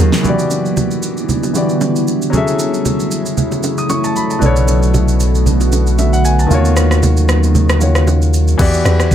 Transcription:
Already playing: C#3 D#3 F#3 A#3 D#4 F4 F#4 G#4 C#5
0.00 D#2
0.12 snare, shaker
0.21 D3 E3 G3 B3 E4 F#4, low conga, shaker
0.27 G4 D5
0.39 shaker
0.51 low bongo, shaker
0.65 shaker
0.77 high bongo, low conga, shaker
0.91 shaker
1.03 shaker
1.17 shaker
1.29 low conga, shaker
1.43 high bongo, shaker
1.53 E3 B3 F#4 G4 D5, low bongo, shaker
1.69 shaker
1.81 high bongo, low bongo, shaker
1.96 shaker
2.08 shaker
2.22 shaker
2.30 C#3 F#3 A3 C#4 E4 G#4, low conga, shaker
2.35 A4 E5
2.47 shaker
2.59 low bongo, shaker
2.74 shaker
2.85 high bongo, low conga, shaker
3.00 shaker
3.11 shaker
3.26 shaker
3.37 low conga, shaker
3.52 high bongo, shaker
3.63 low bongo, shaker
3.78 D#6, shaker
3.89 C#6, high bongo, low bongo, shaker
4.04 A5, shaker
4.16 B5, shaker
4.30 A5, shaker
4.39 B1 B2 D3 B3 D4 F#4, low conga, shaker
4.44 A4 C#5
4.56 shaker
4.68 low bongo, shaker
4.83 shaker
4.94 high bongo, low conga, shaker
5.08 shaker
5.20 shaker
5.35 shaker
5.46 low conga, shaker
5.61 high bongo, shaker
5.72 low bongo, shaker
5.87 shaker
5.98 E5, high bongo, low bongo, shaker
6.13 F#5, shaker
6.25 G#5, shaker
6.39 A5, shaker
6.47 D#2 C#3 D#3 F#3 A#3 D#4 F4, low conga, shaker
6.52 F#4 C#5
6.65 shaker
6.76 cross-stick, shaker
6.91 cross-stick, shaker
7.03 high bongo, low conga, shaker
7.17 shaker
7.29 cross-stick, shaker
7.43 shaker
7.55 low conga, shaker
7.69 cross-stick, high bongo, shaker
7.79 D#3 A#3 F4 F#4 C#5, low bongo, shaker
7.95 cross-stick, shaker
8.07 high bongo, low bongo, shaker
8.22 shaker
8.34 shaker
8.48 shaker
8.58 E2 E3 B3 F#4 G4 D5, kick, crash, shaker
8.74 shaker
8.85 E2, cross-stick, shaker
9.00 cross-stick, shaker

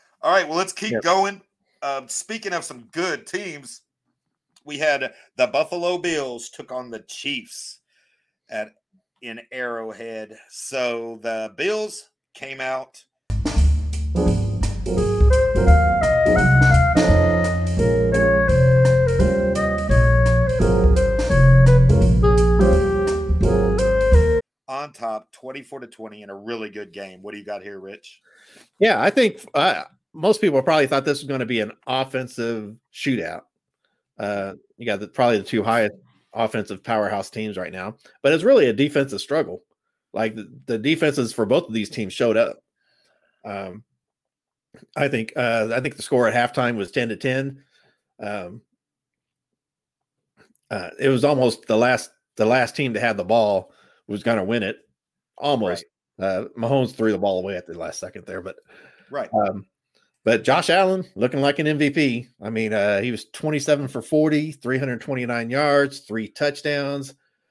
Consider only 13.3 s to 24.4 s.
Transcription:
Already playing: G#1
13.45 muted upright bass stroke, snare, open hi-hat
13.56 D2, open hi-hat
13.93 closed hi-hat
14.15 F3 B3 D4 G#4, open hi-hat
14.26 G#1, open hi-hat
14.61 G1, cross-stick, closed hi-hat
14.86 F#3 C4 F4 A#4, open hi-hat
14.97 G#1 G#4, open hi-hat
15.21 kick
15.30 C5, closed hi-hat
15.55 G1 F#3 C4 F4 A#4, open hi-hat
15.67 D#2 F5, open hi-hat
16.02 B1 D#5, cross-stick, closed hi-hat
16.25 F#3 C4 D#4 G#4, open hi-hat
16.36 C2 F#5, open hi-hat
16.61 snare
16.71 D#2 F5, closed hi-hat
16.95 F3 C#4 D#4 A4 D#5, snare, ride
17.08 F2
17.44 cross-stick, closed hi-hat
17.67 open hi-hat
17.77 A#1 G#3 C#4 F4 A#4, open hi-hat
18.12 G#3 C#4 F4 C#5, closed hi-hat
18.48 F1 C5, open hi-hat
18.85 cross-stick, closed hi-hat
19.07 A#4, open hi-hat
19.19 D#2 G3 C#4 F4 C5, open hi-hat
19.55 D#5, closed hi-hat
19.78 open hi-hat
19.89 A#1 C#5, open hi-hat
20.26 cross-stick, closed hi-hat
20.48 C5, open hi-hat
20.60 G#1 F#3 C4 F4 G#4 A#4, open hi-hat
20.84 kick
20.96 C5, closed hi-hat
21.19 snare, open hi-hat
21.30 F1 C#5, open hi-hat
21.66 B4, cross-stick, closed hi-hat
21.89 F2 G#3 C#4 F4 A#4, open hi-hat
22.01 A#1, open hi-hat
22.24 G#4
22.38 closed hi-hat
22.59 G3 C#4 F4 G4 C5, open hi-hat
22.71 D#2, open hi-hat
23.07 cross-stick, closed hi-hat
23.29 D#2
23.41 G#1 F#3 C4 F4 G#4 A#4, open hi-hat
23.78 C5, closed hi-hat
24.01 open hi-hat
24.12 D#2 A#4, open hi-hat

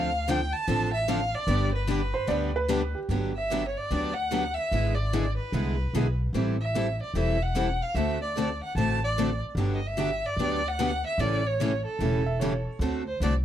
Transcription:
Already playing: D2 F5
0.28 D3 F3 C4 D4 A4 G5
0.53 A5
0.68 A1 D3 F3 C4 D4 A4
0.94 E5
1.08 D3 F3 C4 D4 A4 F5
1.35 D5
1.47 G1 D3 G3 B3 D4 G4
1.75 B4
1.87 D3 G3 B3 D4 G4
2.14 C5
2.27 D2 D3 G3 B3 D4 G4 D5
2.56 B4
2.68 D3 G3 B3 D4 G4
2.95 G4
3.09 G1 D3 F#3 B3 D4 G4
3.36 E5
3.51 D3 F#3 B3 D4 G4
3.68 C#5
3.77 D5
3.91 D2 D3 F#3 B3 D4 G4
4.14 F#5
4.31 D3 F#3 B3 D4 G4
4.54 E5
4.71 G#1 D3 G#3 B3 E4 G#4
4.95 D5
5.13 D3 G#3 B3 E4 G#4
5.37 B4
5.52 C2 D3 G#3 B3 E4 G#4
5.93 B1 D3 G#3 B3 E4 G#4
6.33 A1 E3 G3 C4 E4 A4
6.61 E5
6.75 E3 G3 C4 E4 A4
7.03 D5
7.14 E1 E3 G3 C4 E4 A4
7.18 E5
7.43 F#5
7.55 E3 G3 C4 E4 A4
7.83 F5
7.95 D2 D3 A3 C4 F#4 A4 E5
8.22 D5
8.37 D3 A3 C4 F#4 A4
8.64 F#5
8.75 A1 D3 A3 C4 F#4 A4 A5
9.04 D5
9.18 D3 A3 C4 F#4 A4
9.55 G1 D3 F#3 B3 D4 G4
9.75 D#5
9.87 E5
9.97 D3 F#3 B3 D4 G4
10.26 D5
10.37 D2 D3 F#3 B3 D4 G4
10.68 F#5
10.79 D3 F#3 B3 D4 G4
11.07 E5
11.18 A1 C#3 E3 G3 A3 C#4 E4 G4 A4 D5
11.47 C#5
11.60 C#3 E3 G3 A3 C#4 E4 G4 A4
11.86 A4
11.99 E1 C#3 E3 G3 A3 C#4 E4 G4 A4
12.26 E5
12.40 C#3 E3 G3 A3 C#4 E4 G4 A4 C#5
12.79 D2 D3 A3 C4 F#4 A4
13.08 C5
13.20 C2 D3 A3 C4 F#4 A4 D5

